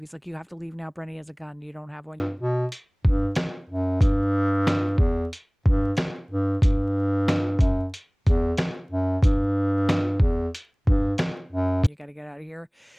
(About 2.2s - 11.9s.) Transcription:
2.20 2.34 G2 loud
2.39 2.66 B2 loud
2.72 closed hi-hat medium
3.05 3.32 G2 medium
3.05 kick medium
3.36 snare loud
3.36 snare medium
3.36 closed hi-hat medium
3.69 3.96 F#2 medium
4.01 4.95 G2 loud
4.01 kick loud
4.01 closed hi-hat medium
4.67 snare loud
4.67 snare medium
4.67 closed hi-hat medium
4.98 5.26 E2 medium
4.98 kick medium
5.33 closed hi-hat medium
5.66 5.93 G2 medium
5.66 kick medium
5.97 snare loud
5.97 snare medium
5.97 closed hi-hat medium
6.30 6.57 G2 loud
6.62 7.56 G2 loud
6.62 kick loud
6.62 closed hi-hat medium
7.28 snare loud
7.28 snare medium
7.28 closed hi-hat medium
7.59 7.87 F#2 medium
7.59 kick medium
7.59 closed hi-hat medium
7.94 closed hi-hat medium
8.26 8.54 E2 loud
8.26 kick medium
8.26 closed hi-hat soft
8.57 snare loud
8.57 snare medium
8.57 closed hi-hat medium
8.91 9.18 F#2 loud
9.23 10.17 G2 loud
9.23 kick loud
9.23 closed hi-hat medium
9.89 snare loud
9.89 closed hi-hat medium
10.20 10.48 E2 medium
10.20 kick medium
10.55 closed hi-hat medium
10.87 11.14 G2 medium
10.87 kick medium
11.18 snare loud
11.18 snare medium
11.18 closed hi-hat medium
11.52 11.79 F#2 loud
11.83 kick loud

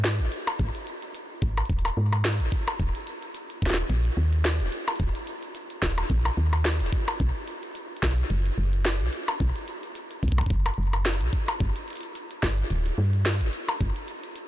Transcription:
0.00 0.21 G#2 medium
0.04 snare loud
0.04 closed hi-hat medium
0.20 0.28 G#1 loud
0.20 closed hi-hat soft
0.32 closed hi-hat medium
0.47 closed hi-hat soft
0.47 percussion blips medium
0.59 0.70 G#1 loud
0.59 kick loud
0.59 closed hi-hat medium
0.75 closed hi-hat soft
0.87 closed hi-hat medium
1.02 closed hi-hat soft
1.15 closed hi-hat medium
1.42 1.62 G#1 medium
1.42 kick loud
1.42 closed hi-hat medium
1.57 closed hi-hat soft
1.57 percussion blips medium
1.60 closed hi-hat soft
1.66 closed hi-hat soft
1.70 1.90 D#1 medium
1.70 kick loud
1.70 closed hi-hat soft
1.79 closed hi-hat medium
1.85 closed hi-hat soft
1.85 percussion blips medium
1.88 closed hi-hat medium
1.97 2.42 G#2 medium
2.13 closed hi-hat soft
2.13 percussion blips medium
2.25 snare loud
2.25 closed hi-hat medium
2.40 2.49 G#1 loud
2.40 closed hi-hat soft
2.52 kick loud
2.52 closed hi-hat medium
2.68 closed hi-hat soft
2.68 percussion blips medium
2.80 2.90 D#1 loud
2.80 kick loud
2.80 closed hi-hat medium
2.95 closed hi-hat soft
3.07 closed hi-hat medium
3.23 closed hi-hat soft
3.35 closed hi-hat medium
3.50 closed hi-hat soft
3.62 3.82 D#1 medium
3.62 kick loud
3.62 snare medium
3.62 closed hi-hat medium
3.70 snare medium
3.74 snare loud
3.74 closed hi-hat soft
3.90 4.10 A#1 medium
3.90 closed hi-hat medium
4.05 closed hi-hat soft
4.17 4.62 D#2 medium
4.33 closed hi-hat soft
4.45 snare loud
4.45 closed hi-hat medium
4.60 4.69 D#1 loud
4.60 closed hi-hat soft
4.72 closed hi-hat medium
4.88 closed hi-hat soft
4.88 percussion blips medium
4.91 closed hi-hat soft
4.96 closed hi-hat soft
5.00 5.11 D#1 loud
5.00 kick loud
5.00 closed hi-hat medium
5.15 closed hi-hat soft
5.27 closed hi-hat medium
5.43 closed hi-hat soft
5.55 closed hi-hat medium
5.70 closed hi-hat soft
5.82 6.03 D#1 medium
5.82 kick loud
5.82 snare loud
5.82 closed hi-hat medium
5.98 closed hi-hat soft
5.98 percussion blips medium
6.10 6.30 A#1 medium
6.10 kick loud
6.10 closed hi-hat medium
6.25 closed hi-hat soft
6.25 percussion blips medium
6.37 6.82 D#2 medium
6.53 closed hi-hat soft
6.53 percussion blips soft
6.65 snare loud
6.65 closed hi-hat medium
6.80 6.89 D#1 loud
6.80 closed hi-hat soft
6.86 closed hi-hat medium
6.93 kick loud
7.08 closed hi-hat soft
7.08 percussion blips medium
7.20 7.31 B1 loud
7.20 kick loud
7.20 closed hi-hat medium
7.48 closed hi-hat medium
7.63 closed hi-hat soft
7.75 closed hi-hat medium
7.97 closed hi-hat soft
8.03 8.23 B1 medium
8.03 kick loud
8.03 snare loud
8.03 closed hi-hat medium
8.18 closed hi-hat soft
8.30 8.50 F#1 medium
8.30 closed hi-hat medium
8.46 closed hi-hat soft
8.58 9.02 F#1 medium
8.73 closed hi-hat soft
8.85 snare loud
8.85 closed hi-hat medium
9.01 9.09 B1 loud
9.13 closed hi-hat medium
9.28 closed hi-hat soft
9.28 percussion blips medium
9.40 9.51 B1 loud
9.40 kick loud
9.40 closed hi-hat medium
9.56 closed hi-hat soft
9.68 closed hi-hat medium
9.83 closed hi-hat soft
9.95 closed hi-hat medium
10.11 closed hi-hat soft
10.23 10.43 B1 medium
10.23 kick soft
10.23 closed hi-hat medium
10.28 kick medium
10.32 kick medium
10.38 kick medium
10.38 closed hi-hat soft
10.38 percussion blips medium
10.41 kick medium
10.46 kick loud
10.50 10.71 F#1 medium
10.50 kick loud
10.50 closed hi-hat medium
10.66 closed hi-hat soft
10.66 percussion blips medium
10.74 closed hi-hat soft
10.78 11.22 F#1 medium
10.83 closed hi-hat soft
10.93 closed hi-hat soft
10.93 percussion blips soft
11.05 snare loud
11.05 closed hi-hat medium
11.21 11.29 B1 loud
11.21 closed hi-hat soft
11.33 kick loud
11.33 closed hi-hat medium
11.48 closed hi-hat soft
11.48 percussion blips medium
11.60 11.71 G1 loud
11.60 kick loud
11.76 closed hi-hat medium
11.88 closed hi-hat soft
11.90 closed hi-hat soft
11.93 closed hi-hat soft
11.96 closed hi-hat soft
11.96 closed hi-hat medium
12.01 closed hi-hat medium
12.03 closed hi-hat soft
12.15 closed hi-hat medium
12.31 closed hi-hat soft
12.43 12.63 G1 medium
12.43 kick loud
12.43 snare loud
12.43 closed hi-hat medium
12.70 12.91 D1 medium
12.70 closed hi-hat medium
12.86 closed hi-hat soft
12.98 13.42 G2 medium
13.13 closed hi-hat soft
13.26 snare loud
13.26 closed hi-hat medium
13.41 13.49 G1 loud
13.41 closed hi-hat soft
13.53 closed hi-hat medium
13.69 closed hi-hat soft
13.69 percussion blips medium
13.81 13.91 G1 loud
13.81 kick loud
13.81 closed hi-hat medium
13.96 closed hi-hat soft
14.08 closed hi-hat medium
14.24 closed hi-hat soft
14.36 closed hi-hat medium

